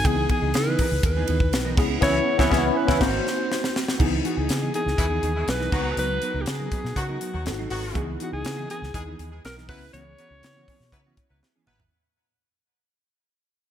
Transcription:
0.04 C#2 E3 B3 D#4 E4 G#4, kick, hi-hat pedal, ride
0.17 muted clean electric guitar stroke
0.29 E3 B3 D#4 G#4, kick, ride
0.42 C#2 E3 B3 D#4 G#4
0.54 C#3 B4, snare, ride
0.67 E3 B3 D#4 G#4
0.79 E3 B3 D#4 A#4, kick, open hi-hat, ride
0.92 C#2, muted clean electric guitar stroke
1.03 D#2 B4, muted clean electric guitar stroke, kick, hi-hat pedal, ride
1.17 E3 B3 D#4 G#4
1.28 D#2 E3 B3 D#4 G#4, ride
1.40 muted clean electric guitar stroke, kick
1.52 B1, muted clean electric guitar stroke, snare, ride
1.65 E3 B3 D#4 A#4
1.76 C#2 B3 C#4 E4 G#4, kick, snare, crash
1.90 muted clean electric guitar stroke
2.01 C#2 C#3 E3 B3 C#4 E4 F#4 C#5, kick, snare, crash
2.38 C#2 C#3 E3 B3 C#4 E4 F#4 C#5, kick, snare
2.50 C#2 C#3 E3 B3 C#4 E4 F#4, kick, snare
2.77 B4
2.87 C#2 C#3 E3 B3 C#4 E4, kick, snare
2.99 G#1 D#3 A#3 C4 D#4 F#4 C5, kick, snare, crash
3.27 snare
3.52 snare
3.64 snare
3.76 snare
3.88 snare
3.98 C#2 E3 B3 D#4 E4 G#4, kick, crash
4.12 muted clean electric guitar stroke
4.24 E3 B3 D#4 F#4 G#4, closed hi-hat
4.37 C#2 E3 B3 D#4 G#4
4.49 C#3, snare, closed hi-hat
4.62 E3 B3 D#4 G#4
4.73 E3 B3 D#4 G#4 A#4, closed hi-hat
4.86 C#2, muted clean electric guitar stroke, snare
4.97 D#2 B2 E3 G#3 E4, muted clean electric guitar stroke, kick, closed hi-hat
5.10 E3 B3 D#4 G#4
5.23 D#2 E3 B3 D#4 G#4, closed hi-hat
5.35 B2 E3 G#3 E4, muted clean electric guitar stroke
5.47 B1 B4, muted clean electric guitar stroke, snare, closed hi-hat
5.60 E3 B3 D#4 A#4, snare
5.71 C#2 D#3 F#3 B3 D#4 F#4 A#5, kick, snare, crash
5.84 muted clean electric guitar stroke
5.97 C#2 F#3 B3 D#4 A#4 B4, closed hi-hat
6.10 muted clean electric guitar stroke
6.22 F#3 B3 D#4 A#4, closed hi-hat
6.34 C#2 F#3 B3 D#4 A#4
6.42 G4
6.46 C#3 G#4, snare, closed hi-hat
6.59 F#3 B3 D#4 A#4
6.71 F#3 B3 D#4 B4, kick, closed hi-hat
6.84 B2, muted clean electric guitar stroke, snare
6.95 C#3 D#3 F#3 B3 F#4, muted clean electric guitar stroke, kick, closed hi-hat
7.08 F#3 B3 D#4 A#4
7.21 F#3 B3 D#4 A#4, closed hi-hat
7.33 D#2 D#3 F#3 B3 F#4, muted clean electric guitar stroke
7.46 G#1 B3 D#4 F#4 A4, muted clean electric guitar stroke, snare, closed hi-hat
7.52 C4
7.58 F#3 C4 D#4 C5
7.70 G#1 D#3 F#3 B3 F#4, muted clean electric guitar stroke, open hi-hat
7.83 muted clean electric guitar stroke
7.94 C#2 E3 B3 D#4 E4 G#4, kick, closed hi-hat
8.08 muted clean electric guitar stroke
8.20 E3 B3 D#4 F#4 G#4, closed hi-hat
8.33 C#2 E3 B3 D#4 G#4
8.44 C#3, muted clean electric guitar stroke, snare, closed hi-hat
8.57 E3 B3 D#4 G#4
8.70 E3 B3 D#4 G#4 A#4, closed hi-hat
8.82 C#2, muted clean electric guitar stroke, snare
8.94 D#2 E3 G#3 D#4 G#4, muted clean electric guitar stroke, kick, closed hi-hat
9.07 E3 B3 D#4 G#4
9.19 D#2 E3 B3 D#4 G#4, closed hi-hat
9.30 E3 G#3 D#4 G#4, muted clean electric guitar stroke
9.44 B1 A#4, muted clean electric guitar stroke, snare, closed hi-hat
9.56 E3 B3 D#4 A#4, snare
9.68 C#2 F#3 B3 C#4 E4 G#4 B4, kick, open hi-hat
9.81 muted clean electric guitar stroke
9.94 C#2 E3 B3 C#4 F#4 C#5, closed hi-hat
10.06 muted clean electric guitar stroke
10.18 E3 B3 C#4 F#4, closed hi-hat
10.30 C#2 E3 B3 C#4 F#4
10.43 C#3, snare, closed hi-hat
10.56 E3 B3 C#4 F#4
10.68 E3 B3 C#4 G#4, kick, open hi-hat
10.80 B2, muted clean electric guitar stroke, snare
10.92 C#3 F#3 B3 E4 B4, muted clean electric guitar stroke, kick, closed hi-hat
11.06 E3 B3 C#4 F#4
11.17 muted clean electric guitar stroke, kick, closed hi-hat
11.29 C#2 F#3 B3 E4 B4, muted clean electric guitar stroke
11.43 muted clean electric guitar stroke, snare
11.55 E3 B3 C#4 G#4
11.66 G#1 F#3 B3 E4 B4, mid tom
11.80 floor tom

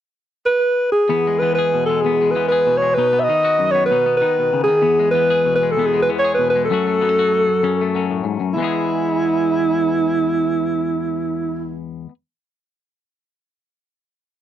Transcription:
0.46 B4
0.92 G#4
1.09 E2 B3
1.27 G#3
1.39 E3 B3 B4
1.55 G#4 B4
1.74 B2
1.86 G#3 A4
2.01 E2 G#4
2.06 B3
2.22 G#3
2.31 B4
2.35 E3 B3
2.48 G#4 B4
2.67 B2
2.77 C#5
2.82 G#3
2.94 B2 B4
2.98 D#4
3.13 B3
3.20 D#5 E5
3.28 D#3 D#4
3.45 F#4
3.59 F#2
3.71 B3 C#5
3.86 B4
3.91 B2 D#4
4.06 B3
4.17 B4
4.21 D#3 D#4
4.39 B2
4.53 C#3
4.64 G#4
4.68 D#3
4.82 E2 B3
4.99 G#3
5.11 E3 B3 B4
5.30 G#4
5.45 B2
5.55 B4
5.63 G#3
5.71 A4
5.77 E2 B3
5.86 G#4
5.94 G#3
6.02 B4
6.09 E3 B3
6.19 C#5
6.24 G#4
6.35 B2 B4
6.50 B4
6.56 G#3
6.65 A4
6.70 F#2 F#3 A3 C#4 F#4
6.87 A3
7.01 F#3 B3
7.09 C#4
7.19 F#4
7.49 muted clean electric guitar stroke
7.63 F#2 C#4
7.81 A3
7.95 F#3 C#4
8.11 A2
8.24 G#2
8.40 F#2
8.54 E2 E4
8.58 E3 G#3 B3
8.64 G#4

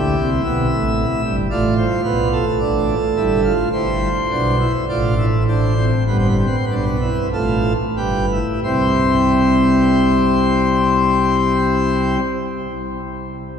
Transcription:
Already playing: D2 D3 E4 G4
0.18 C2 C3
0.44 B1 B2 E5
0.71 A1 A2
1.24 G1 G2
1.50 A1 A2 F4 D5
1.77 C5
2.04 B1 B2 B4
2.32 A4
2.60 A1 A2 D4
3.16 G1 G2 E4
3.44 F4
3.72 G1 G2 E4 C5
4.30 B1 B2 D4
4.60 E4
4.89 A1 A2 F4 D5
5.18 E4
5.48 D4 C5
5.77 C4
6.07 G1 G2 B3 B4
6.18 C5
6.28 B4
6.37 C4 C5
6.47 B4
6.55 C5
6.65 B4
6.70 B1 B2 D4
6.75 C5
6.85 B4
7.01 E4
7.33 A1 A2 F4 A4
7.97 G1 G2 G4 B4
8.32 E4
8.63 C2 C3 G3 C4 E4 C5

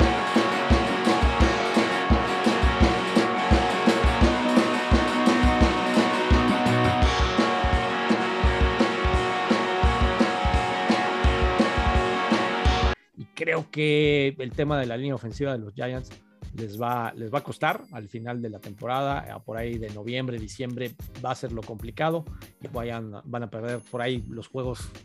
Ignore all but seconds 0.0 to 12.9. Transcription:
0.00 F#2 C#3 F#3 A#3 C#4 F#4, snare, tambourine
0.08 tambourine
0.16 F#3 A#3 C#4 F#4, tambourine
0.27 tambourine
0.34 F#3 A#3 C#4 F#4, snare, open hi-hat, tambourine
0.43 tambourine
0.51 F#2 C#3 F#3 A#3 C#4 F#4, tambourine
0.60 tambourine
0.68 F#3 A#3, kick, snare, open hi-hat, tambourine
0.73 C#4 F#4
0.87 F#3 A#3 C#4 F#4, tambourine
0.91 F#2 C#3
0.96 tambourine
1.04 F#3 A#3 C#4 F#4, snare, open hi-hat, tambourine
1.13 tambourine
1.21 C#4 F#4, kick, tambourine
1.26 F#3 A#3
1.32 tambourine
1.39 F#2 C#3 F#3 A#3 C#4 F#4, kick, snare, crash
1.48 tambourine
1.57 F#3 A#3 C#4 F#4
1.65 tambourine
1.74 F#3 A#3 C#4, snare, open hi-hat, tambourine
1.79 F#4
1.91 F#2 C#3 F#3 A#3 C#4 F#4, tambourine
2.08 F#3 A#3 C#4, kick, snare, open hi-hat, tambourine
2.12 F#4
2.20 tambourine
2.27 F#2 C#3 F#3 A#3 C#4 F#4, tambourine
2.44 F#3 A#3, snare, open hi-hat, tambourine
2.48 C#4 F#4
2.54 tambourine
2.62 C#4 F#4, kick, tambourine
2.66 F#3 A#3
2.81 F#2 C#3 F#3 A#3 C#4, kick, snare, open hi-hat
2.85 F#4
2.90 tambourine
2.98 F#3 A#3 C#4 F#4
3.07 tambourine
3.15 F#3 A#3 C#4, snare, open hi-hat, tambourine
3.20 F#4
3.34 F#2 C#3 F#3 A#3 C#4 F#4
3.51 F#3 A#3, kick, snare, open hi-hat, tambourine
3.55 C#4 F#4
3.62 tambourine
3.70 C#3 F#3 A#3 C#4 F#4, tambourine
3.74 F#2
3.80 tambourine
3.86 F#3 A#3 C#4, snare, open hi-hat, tambourine
3.90 F#4
4.04 A#3 C#4 F#4, kick, tambourine
4.08 F#3
4.20 B2 F#3 B3 D#4, kick, snare, open hi-hat
4.24 F#4
4.32 tambourine
4.39 B3 D#4 F#4
4.49 tambourine
4.55 F#3 B3 D#4 F#4, snare, open hi-hat, tambourine
4.65 tambourine
4.74 B2 F#3 B3 D#4 F#4, tambourine
4.91 F#3 B3 D#4 F#4, kick, snare, open hi-hat, tambourine
5.00 tambourine
5.08 B3 D#4 F#4, tambourine
5.12 B2 F#3
5.17 tambourine
5.26 F#3 B3 D#4, snare, open hi-hat, tambourine
5.31 F#4
5.36 tambourine
5.43 F#4, kick, tambourine
5.47 B3 D#4
5.53 tambourine
5.61 B2 F#3 B3 D#4, kick, snare, open hi-hat, tambourine
5.65 F#4
5.71 tambourine
5.78 F#4, tambourine
5.83 B3 D#4, tambourine
5.94 F#3, snare, open hi-hat, tambourine
5.98 B3 D#4 F#4
6.04 tambourine
6.13 B3 D#4 F#4, tambourine
6.18 B2 F#3, tambourine
6.30 F#3 B3, kick, snare, tambourine
6.34 D#4 F#4
6.39 tambourine
6.48 B3 D#4 F#4, high tom, tambourine
6.52 B2 F#3
6.59 tambourine
6.66 F#3 B3 D#4, mid tom, tambourine
6.70 F#4
6.75 tambourine
6.84 D#4 F#4, floor tom, tambourine
6.88 B3
7.02 F#3 A#3 C#4, kick, crash
7.07 F#4
7.19 C#4 F#4, kick
7.25 A#3
7.37 F#3 A#3 C#4, snare, open hi-hat
7.41 F#4
7.64 kick
7.73 kick, open hi-hat
7.89 A#3 C#4 F#4
8.06 F#3 A#3 C#4, snare, open hi-hat
8.11 F#4
8.25 A#3 C#4 F#4
8.43 F#3 A#3 C#4 F#4, kick, open hi-hat
8.60 C#4 F#4, kick
8.64 A#3
8.78 F#3 A#3 C#4 F#4, snare, open hi-hat
9.04 kick
9.13 kick, open hi-hat
9.30 A#3 C#4 F#4
9.47 F#3 A#3 C#4 F#4, snare, open hi-hat
9.65 A#3 C#4 F#4
9.82 F#3 A#3 C#4, kick, open hi-hat
9.86 F#4
10.01 A#3 C#4 F#4, kick
10.18 F#3 A#3 C#4 F#4, snare, open hi-hat
10.45 kick
10.54 kick, open hi-hat
10.71 A#3 C#4 F#4
10.88 F#3 A#3 C#4, snare, open hi-hat
10.93 F#4
11.07 A#3 C#4 F#4
11.23 F#3 A#3 C#4 F#4, kick, open hi-hat
11.41 A#3 C#4 F#4, kick
11.58 F#3 A#3 C#4, snare, open hi-hat
11.62 F#4
11.77 kick
11.86 kick
11.95 kick, open hi-hat
12.13 A#3 C#4 F#4
12.30 F#3 A#3 C#4, snare, open hi-hat
12.35 F#4
12.48 A#3 C#4 F#4
12.65 F#3 A#3 C#4 F#4, kick, crash
12.83 A#3 C#4 F#4, kick

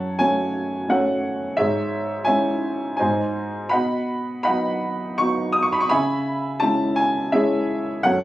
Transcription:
Already playing: F#2 C#5 F#5 A5
0.19 A3 C#4 F#4 C#5 G#5
0.89 A3 C#4 F#4 A4 C#5 F#5
1.57 G#2 G#4 C#5 E5
2.25 G#3 C#4 E4 C#5 E5 G#5
2.97 G#2 C5 D#5 G#5
3.69 B2 D#5 F#5 B5
4.43 D#5 F#5 B5
4.48 F#3 B3 D#4
5.18 F#3 B3 D#4 C#6
5.52 D#6
5.62 C#6
5.72 B5
5.80 C#6
5.89 C#3 E5 G#5 B5
6.60 G#3 C#4 E4 A5
6.96 G#5
7.32 G#3 C#4 E4 G#4 C#5 E5
8.03 F#2 A4 C#5 F#5

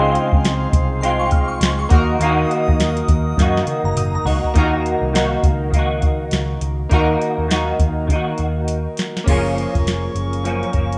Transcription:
Already playing: C#2 C#3 G#3 C4 D#4 F4 G#4 C5 F5 C6
0.15 closed hi-hat
0.33 C#2, kick
0.45 snare, closed hi-hat
0.73 C2, kick, closed hi-hat
1.01 G#3 C4 F4 C6, closed hi-hat
1.19 C#6
1.31 F6, kick, closed hi-hat
1.48 C#6
1.61 C#2 C6, snare, closed hi-hat
1.79 C#6
1.89 D#2 A#3 D#4 F#4 A#4 D#5 F#5 D#6, kick, closed hi-hat
1.94 A#3 A#4
2.20 D#2 D#3 A#3, closed hi-hat
2.24 D#4 F#4
2.51 closed hi-hat
2.68 D#2, kick
2.80 snare, closed hi-hat
2.97 closed hi-hat
3.08 D#2, kick, closed hi-hat
3.37 F#2 D#3 A#3 D#4, kick, snare, closed hi-hat
3.42 F#4
3.57 snare
3.66 muted picked electric bass stroke, closed hi-hat, high tom
3.84 F#1 A#5, high tom
3.95 F#1 D#6, closed hi-hat, mid tom
4.15 A#5, mid tom
4.25 C#2 D#4 F#4, floor tom, open hi-hat
4.29 A#3
4.44 floor tom
4.54 D#2 D#3 A#3 D#4 F4, kick, closed hi-hat
4.58 F#4 A#4
4.63 F#4
4.86 closed hi-hat
5.02 C2
5.13 D#3 A#3 D#4 F#4, snare, closed hi-hat
5.43 C#2, kick, closed hi-hat
5.71 D#3 A#3, kick, closed hi-hat
5.76 D#4 F#4
6.02 kick, closed hi-hat
6.31 C#2, snare, closed hi-hat
6.61 C#2, closed hi-hat
6.89 D#2 D#3 A#3 D#4 F#4, kick, closed hi-hat
6.94 A#4
7.22 closed hi-hat
7.38 D#2
7.48 D#3 A#3 D#4, snare, closed hi-hat
7.53 F#4
7.79 D#2, kick, closed hi-hat
8.07 D#3 A#3, kick, closed hi-hat
8.13 D#4 F#4
8.38 D#2, closed hi-hat
8.68 closed hi-hat
8.97 snare, closed hi-hat
9.17 snare
9.24 F#1 F3 A#3 C#4 A#4 F5 A#5 C#6, kick, closed hi-hat, crash
9.28 A#3 C#4 F4 G#4
9.46 closed hi-hat
9.58 closed hi-hat
9.75 F1, kick, closed hi-hat
9.87 snare, closed hi-hat
10.15 F#1, closed hi-hat
10.33 closed hi-hat
10.43 F#2 F3 A#3 C#4, closed hi-hat
10.63 closed hi-hat
10.73 F#1 F3 A#3 C#4, kick, closed hi-hat
10.93 closed hi-hat

